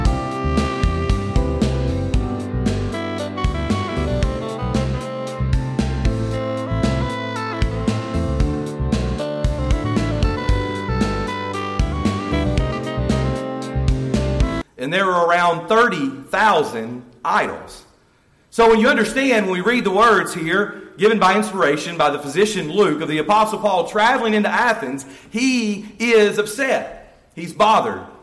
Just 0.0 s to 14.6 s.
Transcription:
<<
  \new Staff \with { instrumentName = "Marimba" } { \time 4/4 \key g \major \tempo 4 = 115 g''2. r4 | r1 | r1 | r1 |
r1 | r1 | r1 | }
  \new Staff \with { instrumentName = "Synth keys" } { \time 4/4 \key g \major << { r1 | r1 | r2 r8 a''8 g''8 e''8 | r1 |
r1 | r1 | r1 | } \\ { <c c' e' g' d''>4. r4 <c' e' g' b'>4 r8 | <g, b fis' g' d''>4. r2 <b fis' g' d''>8 | <c a ees' g' c''>4. r2 <a, a c' e' c''>8~ | <a, a c' e' c''>4 r2 r8 <a c' e' c''>8 |
<d a d' fis' c''>4. r2 <a d' fis' c''>8 | <g, g d' fis' b'>4. r2 <g d' fis' b'>8 | <c a ees' g' c''>4. r2 <a, a c' e' c''>8 | } >> }
  \new Staff \with { instrumentName = "Tenor saxophone" } { \time 4/4 \key g \major g'2. r4 | r4. e'8 \tuplet 3/2 { d'8 fis'8 e'8 fis'8 e'8 d'8 } | \tuplet 3/2 { c'8 a8 b8 c'8 c'4~ } c'16 r4. r16 | \tuplet 3/2 { c'4 e'8~ e'8 b'4 a'8 e'8 c'8~ } c'4~ |
c'16 r4 r16 d'8. c'16 e'16 fis'16 e'16 d'16 a'16 b'16~ | b'8. a'8. b'8 g'8 e'16 fis'8 g'16 e'16 d'16 | ees'16 g'16 ees'16 d'16 ees'16 c'4 r8. d'8 e'8 | }
  \new Staff \with { instrumentName = "Overdriven electric guitar" } { \clef bass \time 4/4 \key g \major <c g c'>4 <c g c'>4 <c g c'>4. <g c'>8 | <g, d g>2 <g, d g>4. <d g>8 | <c g c'>2 <c g c'>4. <e a>8 | <a, e a>2 <a, e a>4. <e a>8 |
<d a d'>2 <d a d'>4. <a d'>8 | <g, d g>2 <g, d g>4. <d g>8 | <c g c'>2 <c g c'>4. <e a>8 | }
  \new Staff \with { instrumentName = "Fingered electric bass" } { \clef bass \time 4/4 \key g \major c,16 r8 d,8 r16 e,8 g,8 d,8 c,8 fis,,8 | g,,16 r8 b,,16 g,,8 r4 d,8 g,16 r16 d,16 b,,16 | c,16 r8 b,,16 c,8 r8. c,16 c8 c,8 a,,8~ | a,,16 r8 a,,16 c,8 r4 a,,8 a,16 r16 e,16 cis,16 |
d,16 r8 c,16 b,,8 r8 c,16 c,16 r16 a,16 a,,8 fis,,16 r16 | g,,16 r8 b,,16 g,,8 r4 d,8 g,16 r16 d,16 b,,16 | c,16 r8 b,,16 c,8 r8. c,16 c8 c,8 a,,8 | }
  \new DrumStaff \with { instrumentName = "Drums" } \drummode { \time 4/4 <hh bd>8 hh8 <hh sn tamb>8 <hh bd>8 <hh bd>8 <hh bd>8 <hh sn tamb>8 hho8 | <hh bd>8 hh8 <hh sn>8 hh8 hh8 <hh bd>8 <hh sn>8 hho8 | <hh bd>8 hh8 <hh sn>8 hh8 hh8 <hh bd>8 <hh sn>8 <hho bd>8 | hh8 hh8 <hh sn>8 hh8 hh8 <hh bd>8 <hh sn>8 hho8 |
<hh bd>8 hh8 <hh sn>8 hh8 <hh bd>8 <hh bd>8 <hh sn>8 <hh bd>8 | <hh bd>8 hh8 <hh sn>8 hh8 hh8 <hh bd>8 <hh sn>8 hho8 | <hh bd>8 hh8 <hh sn tamb>8 hh8 hh8 <hh bd>8 <hh sn tamb>8 <hho bd>8 | }
>>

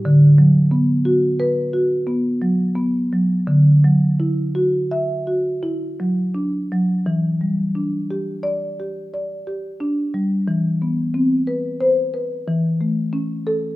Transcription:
<<
  \new Staff \with { instrumentName = "Marimba" } { \time 5/4 \key e \minor \tempo 4 = 89 r2 b'4 r2 | r2 e''4 r2 | r2 d''4 r2 | r2 c''4 r4. a'8 | }
  \new Staff \with { instrumentName = "Marimba" } { \time 5/4 \key e \minor d8 fis8 b8 fis'4 fis'8 b8 fis8 b8 fis8 | d8 fis8 e'8 fis'4 fis'8 e'8 fis8 d'8 fis8 | e8 g8 d'8 g'4 g'8 d''8 g'8 d'8 g8 | e8 b8 c'8 b'4 b'8 e8 a8 cis'4 | }
>>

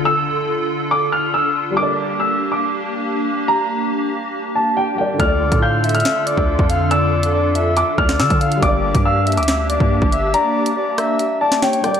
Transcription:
<<
  \new Staff \with { instrumentName = "Grand piano" } { \time 4/4 \key g \dorian \tempo 4 = 140 e'''2 d'''8 f'''8 e'''4 | d'''4 e'''8. d'''2~ d'''16 | bes''2~ bes''8 a''8 g''8 g''8 | f'''4 g'''8. f'''2~ f'''16 |
e'''2 d'''8 f'''8 e'''4 | d'''4 e'''8. d'''2~ d'''16 | bes''2~ bes''8 a''8 g''8 g''8 | }
  \new Staff \with { instrumentName = "Soft synth lead" } { \time 4/4 \key g \dorian r1 | r1 | r1 | d''4 f''8 e''4 d''4 f''8 |
d''4 d''8 e''4 d''4 f''8 | d''4 f''8 e''4 d''4 e''8 | d''4 d''8 e''4 d''8 cis''8 d''8 | }
  \new Staff \with { instrumentName = "Grand piano" } { \time 4/4 \key g \dorian <d a f' d''>1 | <g g' bes' d''>1~ | <g g' bes' d''>2.~ <g g' bes' d''>8 <g g' bes' d''>8 | <d a f' d''>1~ |
<d a f' d''>1 | <g g' bes' d''>1~ | <g g' bes' d''>2.~ <g g' bes' d''>8 <g g' bes' d''>8 | }
  \new Staff \with { instrumentName = "Analog synth pad" } { \time 4/4 \key g \dorian <d d' f' a'>1 | <bes g'>1~ | <bes g'>1 | <d d' f' a'>1~ |
<d d' f' a'>1 | <bes d' g'>1~ | <bes d' g'>1 | }
  \new Staff \with { instrumentName = "808-style bass" } { \clef bass \time 4/4 \key g \dorian r1 | r1 | r1 | d,8 cis,16 a,4~ a,16 r8. d,8 f,8.~ |
f,2~ f,16 r16 d,8 d16 d8. | g,,8. g,4 d,4 g,8 g,,8. | r1 | }
  \new DrumStaff \with { instrumentName = "Drums" } \drummode { \time 4/4 r4 r4 r4 r4 | r4 r4 r4 r4 | r4 r4 r4 r4 | <hh bd>8. <hh bd>16 r8 hh32 hh32 hh32 hh32 <hh sn>8 hh16 bd16 r16 bd16 hh8 |
hh8. hh16 r8 hh8 hh8 bd16 <hh sn>16 sn16 <hh bd>16 hh16 hh16 | <hh bd>8. <hh bd>16 r8 hh32 hh32 hh32 hh32 <hh sn>8 hh16 bd16 r16 bd16 hh8 | hh8. hh16 r8 <hh ss>8 hh8. <hh sn>16 sn16 hh16 <hh ss>16 hh16 | }
>>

